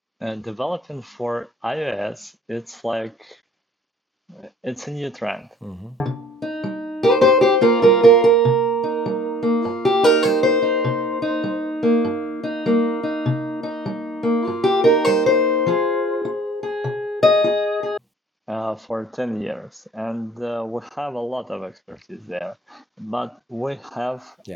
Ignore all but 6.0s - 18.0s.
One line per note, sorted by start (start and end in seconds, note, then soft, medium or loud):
6.06 6.60 C3 medium
6.42 7.61 D#4 soft
6.64 7.19 G3 medium
7.03 7.12 G4 medium
7.03 7.20 C5 medium
7.21 7.79 G2 medium
7.21 7.28 G4 medium
7.21 7.41 C5 medium
7.41 7.53 G4 medium
7.41 7.63 C5 medium
7.61 9.42 A#3 soft
7.61 7.81 F4 medium
7.61 7.82 A#4 medium
7.82 8.39 G3 medium
7.82 8.02 F4 medium
7.82 8.03 A#4 medium
8.03 8.24 F4 medium
8.03 8.23 A#4 medium
8.24 9.44 A#4 medium
8.45 9.00 C3 medium
8.83 9.64 D#4 soft
9.06 9.61 G3 medium
9.43 11.82 A#3 soft
9.64 10.20 G2 medium
9.64 10.01 F4 medium
9.85 10.04 G4 medium
10.03 10.62 D#4 soft
10.03 10.23 A#4 medium
10.23 10.80 G3 medium
10.23 10.42 C5 medium
10.43 11.64 C5 medium
10.62 11.22 D#4 soft
10.84 11.40 C3 medium
11.22 12.43 D#4 soft
11.44 12.00 G3 medium
11.83 12.65 A#3 soft
12.05 12.60 G2 medium
12.43 13.03 D#4 soft
12.66 13.21 G3 medium
12.66 14.22 A#3 soft
13.03 13.63 D#4 soft
13.26 13.81 C3 medium
13.63 14.45 D#4 soft
13.86 14.41 G3 medium
14.23 15.65 A#3 soft
14.45 15.02 G2 medium
14.45 14.82 F4 medium
14.64 14.84 G4 medium
14.84 15.68 D#4 soft
14.84 15.05 A#4 medium
15.05 15.61 G3 medium
15.05 15.25 C5 medium
15.26 16.45 C5 medium
15.66 16.21 F3 medium
15.66 16.25 F4 soft
15.66 16.62 G#4 soft
16.25 16.80 F4 medium
16.63 17.21 G#4 soft
16.84 17.40 C3 medium
17.23 17.43 G#4 soft
17.23 17.98 D#5 loud
17.44 17.98 F4 medium
17.44 17.81 G#4 soft
17.83 17.98 G#4 soft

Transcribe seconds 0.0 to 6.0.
developing for iOS. It's like it's a new trend